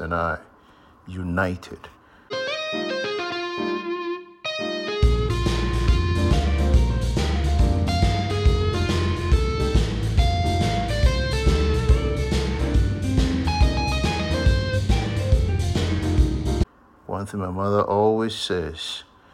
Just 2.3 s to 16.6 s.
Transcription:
2.33 electric slide guitar C5
2.47 electric slide guitar D#5
2.72 grand piano G3 A3 D#4 F4
2.90 electric slide guitar C5
3.04 electric slide guitar G#4
3.19 electric slide guitar F4
3.32 electric slide guitar F4
3.57 grand piano G3 A3 D#4 F4
4.46 electric slide guitar D#5
4.59 grand piano G3 A3 D#4 F4
4.88 electric slide guitar G#4
5.03 fingered electric bass A#1, kick, closed hi-hat
5.30 fingered electric bass A#1, electric slide guitar F4, closed hi-hat
5.45 fingered electric bass A#1, snare, closed hi-hat
5.73 fingered electric bass A#1, snare, closed hi-hat
5.88 fingered electric bass F2, electric slide guitar F4, kick, closed hi-hat
6.15 fingered electric bass F2, grand piano G#3 A#3 C4 D4, closed hi-hat
6.31 fingered electric bass D2, clean electric guitar F5, kick, snare, closed hi-hat
6.47 clean electric guitar D5
6.57 fingered electric bass D2, grand piano G#3 A#3 C4 F4, clean electric guitar C5, closed hi-hat
6.74 fingered electric bass A#1, clean electric guitar A#4, kick, closed hi-hat
6.90 clean electric guitar C5
7.01 fingered electric bass A#1, clean electric guitar A#4, closed hi-hat
7.16 fingered electric bass D2, clean electric guitar G4, snare, closed hi-hat
7.34 clean electric guitar F4
7.44 fingered electric bass D2, clean electric guitar F4, closed hi-hat
7.57 fingered electric bass F2, grand piano G#3 A#3 C4 D4, kick, closed hi-hat
7.87 fingered electric bass F2, electric slide guitar F5, closed hi-hat
8.02 fingered electric bass G2, kick, snare, closed hi-hat
8.30 fingered electric bass G2, electric slide guitar G#4, closed hi-hat
8.44 fingered electric bass F1, grand piano G#3 A#3 E4 F#4, kick, closed hi-hat
8.73 fingered electric bass F1, grand piano G3 A3 D#4 F4, electric slide guitar F4, closed hi-hat
8.88 fingered electric bass F1, snare, closed hi-hat
9.16 fingered electric bass F1, closed hi-hat
9.32 fingered electric bass C2, electric slide guitar A4, kick, closed hi-hat
9.58 fingered electric bass C2, grand piano G3 A3 D#4 G4, closed hi-hat
9.75 fingered electric bass A1, kick, snare, closed hi-hat
10.03 fingered electric bass A1, closed hi-hat
10.18 fingered electric bass F1, electric slide guitar F5, kick, closed hi-hat
10.44 fingered electric bass F1, grand piano G3 A3 D#4 F4, closed hi-hat
10.60 fingered electric bass A1, snare, closed hi-hat
10.88 fingered electric bass A1, electric slide guitar D5, closed hi-hat
11.03 fingered electric bass C2, electric slide guitar C5, kick, closed hi-hat
11.31 fingered electric bass C2, electric slide guitar A4, closed hi-hat
11.45 fingered electric bass D2, grand piano G3 A3 D#4 G4, kick, snare, closed hi-hat
11.73 fingered electric bass B1, closed hi-hat
11.89 fingered electric bass C2, grand piano A#3 C4 D4 E4, clean electric guitar D5, kick, closed hi-hat
12.16 fingered electric bass C2, clean electric guitar A4, closed hi-hat
12.31 fingered electric bass C2, snare, closed hi-hat
12.58 fingered electric bass C2, grand piano A#3 C4 D4 E4, clean electric guitar D4, closed hi-hat
12.74 fingered electric bass G2, kick, closed hi-hat
13.02 fingered electric bass G2, clean electric guitar C4, closed hi-hat
13.17 fingered electric bass E2, kick, snare, closed hi-hat
13.45 fingered electric bass E2, electric slide guitar G#5, closed hi-hat
13.60 fingered electric bass C2, grand piano A#3 C4 D4 E4, electric slide guitar D#5, kick, closed hi-hat
13.77 electric slide guitar G#5
13.87 fingered electric bass C2, closed hi-hat
13.92 electric slide guitar D#5
14.03 fingered electric bass E2, electric slide guitar G#5, snare, closed hi-hat
14.20 electric slide guitar D#5
14.30 fingered electric bass E2, grand piano A#3 C4 D4 E4, closed hi-hat
14.34 electric slide guitar C5
14.46 fingered electric bass G2, kick, closed hi-hat
14.73 fingered electric bass G2, closed hi-hat
14.89 fingered electric bass A2, clean electric guitar G5, kick, snare, closed hi-hat
15.04 clean electric guitar D5
15.16 fingered electric bass G2, clean electric guitar C5, closed hi-hat
15.32 fingered electric bass F1, clean electric guitar A4, kick, closed hi-hat
15.49 clean electric guitar G4
15.59 fingered electric bass F1, clean electric guitar F4, closed hi-hat
15.74 fingered electric bass F1, clean electric guitar D4, snare, closed hi-hat
15.89 clean electric guitar D#4
16.01 fingered electric bass F1, grand piano G3 A3 D#4 F4, closed hi-hat
16.18 fingered electric bass C2, kick, closed hi-hat
16.45 fingered electric bass C2, grand piano G3 A3 D#4 F4, closed hi-hat
16.61 kick

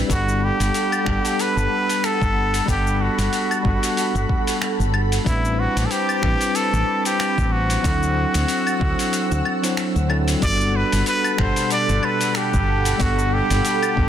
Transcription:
Already playing: tine electric piano G3 C4 D4 E4 B4 D5, analog synth pad B5
0.08 fretless electric bass G1, tine electric piano G3 B3 D4 A4 F#5, muted trumpet F#4, analog synth pad A4 F#5, kick, open hi-hat, shaker
0.28 shaker
0.44 muted trumpet G4
0.60 fretless electric bass G1, open hi-hat, shaker
0.74 open hi-hat, shaker
0.92 claves, shaker
1.05 fretless electric bass G1, tine electric piano G3 B3 D4 A4 F#5, finger snap, kick
1.25 open hi-hat, shaker
1.39 muted trumpet B4, open hi-hat, shaker
1.57 fretless electric bass G1, shaker
1.90 open hi-hat, shaker
2.04 muted trumpet A4, finger snap, open hi-hat, shaker
2.21 fretless electric bass G1, kick, shaker
2.54 open hi-hat, shaker
2.66 fretless electric bass G1, tine electric piano G3 B3 D4 A4 F#5, muted trumpet G4, kick, open hi-hat, shaker
2.87 shaker
3.01 muted trumpet F#4
3.18 fretless electric bass G1, open hi-hat, shaker
3.33 open hi-hat, shaker
3.51 claves, shaker
3.63 fretless electric bass G1, tine electric piano G3 B3 D4 F#4 A4, kick
3.83 open hi-hat, shaker
3.97 open hi-hat, shaker
4.15 fretless electric bass G1, shaker
4.29 kick
4.47 open hi-hat, shaker
4.62 finger snap, open hi-hat, shaker
4.79 fretless electric bass G1, shaker
4.94 claves
5.12 open hi-hat, shaker
5.25 fretless electric bass A1, tine electric piano G3 C4 D4 E4 B4, analog synth pad C4 A5 D6, muted trumpet E4, kick, open hi-hat, shaker
5.45 shaker
5.60 muted trumpet F#4
5.76 fretless electric bass A1, open hi-hat, shaker
5.86 muted trumpet A4
5.91 muted trumpet G4, open hi-hat, shaker
6.09 claves, shaker
6.21 fretless electric bass A1, tine electric piano G3 C4 D4 E4 B4, finger snap, kick
6.41 open hi-hat, shaker
6.55 muted trumpet A4, open hi-hat, shaker
6.73 fretless electric bass A1, shaker
7.05 muted trumpet G4, open hi-hat, shaker
7.20 finger snap, open hi-hat, shaker
7.38 fretless electric bass A1, kick, shaker
7.52 muted trumpet F#4
7.70 open hi-hat, shaker
7.83 fretless electric bass D2, tine electric piano F#3 C4 D4 E4 A4, analog synth pad F#5 E6, kick, open hi-hat, shaker
8.03 shaker
8.34 fretless electric bass D2, open hi-hat, shaker
8.48 open hi-hat, shaker
8.67 claves, shaker
8.79 fretless electric bass D2, tine electric piano F#3 C4 D4 E4 A4, kick
8.99 open hi-hat, shaker
9.13 open hi-hat, shaker
9.32 fretless electric bass D2, shaker
9.45 claves
9.63 tine electric piano F#3 C4 D4 E4 C5, open hi-hat, shaker
9.77 finger snap, open hi-hat, shaker
9.96 fretless electric bass D2, shaker
10.09 tine electric piano F#3 C4 D4 E4 A4, claves
10.28 open hi-hat, shaker
10.40 fretless electric bass G1, tine electric piano G3 B3 D4 F#4 A4, analog synth pad A4 F#5 B5, muted trumpet D5, kick, open hi-hat, shaker
10.61 shaker
10.76 muted trumpet B4
10.92 fretless electric bass G1, open hi-hat, shaker
11.06 muted trumpet B4, open hi-hat, shaker
11.24 claves, shaker
11.37 fretless electric bass G1, tine electric piano B2 G3 D4 A4 F#5, muted trumpet C5, finger snap, kick
11.56 open hi-hat, shaker
11.70 muted trumpet D5, open hi-hat, shaker
11.89 fretless electric bass G1, shaker
12.03 muted trumpet B4, claves
12.21 open hi-hat, shaker
12.35 muted trumpet G4, finger snap, open hi-hat, shaker
12.54 fretless electric bass G1, kick, shaker
12.85 open hi-hat, shaker
12.98 fretless electric bass G1, tine electric piano G3 B3 D4 A4 F#5, muted trumpet F#4, kick, open hi-hat, shaker
13.19 shaker
13.33 muted trumpet G4
13.50 fretless electric bass G1, open hi-hat, shaker
13.65 open hi-hat, shaker
13.83 claves, shaker
13.96 fretless electric bass G1, tine electric piano G3 B3 D4 A4 F#5, kick

